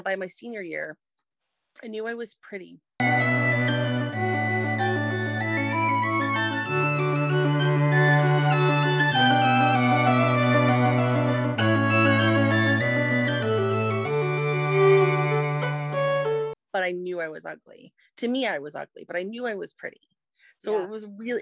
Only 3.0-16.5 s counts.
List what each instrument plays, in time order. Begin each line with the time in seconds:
Already playing: cello B2, violin F#5 B6
3.07 viola D4
3.20 viola B3, violin E5
3.37 viola D4
3.51 viola B3, violin D5
3.68 viola D4, violin G6
3.84 viola B3, violin F#6
4.01 viola D4
4.14 cello A2, viola F#4, violin F#5 B6
4.33 viola D4
4.48 viola F#4
4.64 viola D4
4.79 viola F#4, violin G5 A6
4.95 viola D4
5.09 viola F#4, violin F#5
5.26 viola D4
5.41 viola E4, violin A5 B6
5.57 viola C#4, violin C#7
5.71 viola E4, violin B5 D7
5.88 viola C#4, violin C#7
6.02 viola E4, violin C#6 B6
6.20 viola C#4, violin A6
6.34 viola E4, violin A5 G6
6.51 viola C#4, violin F#6
6.67 cello D3, viola F#4, violin E6
6.83 viola D4
6.98 viola F#4, violin D6
7.13 viola D4, violin E6
7.29 viola F#4, violin F#6
7.45 viola D4
7.60 viola F#4, violin G6
7.76 viola D4
7.91 viola F#4, violin F#5 A6
8.08 viola D4
8.21 viola F#4, violin F#6
8.38 viola D4
8.52 viola F#4, violin A5 E6
8.69 viola D4
8.83 viola F#4, violin F#6
8.99 viola D4, violin A6
9.14 cello B2, viola B3, violin G5 G6
9.30 viola D4, violin F#6
9.43 viola B3, violin E6
9.61 viola D4
9.74 viola B3, violin F#5 D6
9.92 viola D4
10.07 viola B3, violin E5
10.23 viola D4
10.37 viola B3, violin D5
10.54 viola D4
10.68 viola B3, violin F#5
10.85 viola D4
10.98 viola B3, violin E5
11.15 viola D4
11.28 viola B3, violin D5
11.44 viola D4
11.58 cello A2, viola E4, violin C#5 F#6
11.75 viola C#4
11.90 viola E4, violin E6
12.05 viola C#4, violin F#6
12.20 viola E4, violin G6
12.36 viola C#4
12.50 viola E4, violin A6
12.66 viola C#4
12.80 cello B2, viola B3, violin D5 B6
12.96 viola D4
13.11 viola B3
13.27 viola D4, violin G6
13.41 cello A2, viola A4, violin E5 F#6
13.58 viola G4
13.73 viola A4, violin E6
13.90 viola G4, violin C#6
14.05 cello D3, viola A4, violin F#5 D6
14.21 viola F#4
14.37 viola A4
14.52 viola F#4
14.68 viola G4
15.00 viola F#4
15.30 viola A4
15.62 viola B4
15.93 viola C#5
16.25 viola A4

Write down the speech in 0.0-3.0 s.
by my senior year, I knew I was pretty,